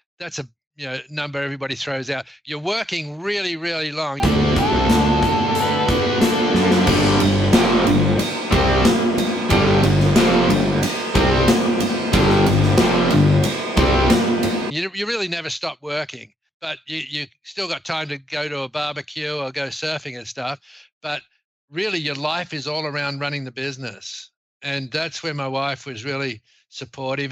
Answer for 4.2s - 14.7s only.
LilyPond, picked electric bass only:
\new Staff \with { instrumentName = "Picked electric bass" } { \clef bass \time 4/4 \key g \major \tempo 4 = 91 d,8 r16 c,16 d,8 r2 fis,8 | g,,8 g,,8 f,,8 g,,8 r8 c,8 r4 | g,,8 g,,8 f,,8 g,,8 r8 c,8 r4 | g,,8 g,,8 f,,8 g,,8 r8 c,8 r4 | }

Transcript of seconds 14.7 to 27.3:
You you really never stop working, but you you still got time to go to a barbecue or go surfing and stuff. But really, your life is all around running the business, and that's where my wife was really supportive.